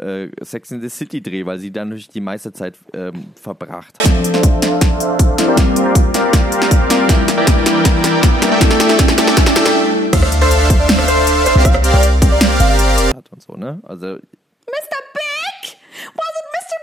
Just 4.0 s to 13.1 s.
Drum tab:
CC |----------------|----------------|----------------|----------------|
HH |x-x-x-x-x-x-x-x-|x-x-x-x-x-x-x-x-|x-x-x-x-x-x-x-x-|x-x-x-x-x-x-----|
SD |o--o--o-o-----o-|o-----o-o--o--o-|o-o-o-o-o-o-o-o-|oooooooooooo----|
BD |o---o---o---o---|o---o---o---o---|o---o---o---o---|o---o---o-------|

CC |x---------------|----------------|
HH |x-x-x-x-x-x-x-x-|x-x-x-x-x-x-x-x-|
SD |rr------or------|rr------o-------|
BD |o-----o---------|o-----o---------|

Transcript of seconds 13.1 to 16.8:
hat und so, ne? Also Mr. Big! Was it Mr.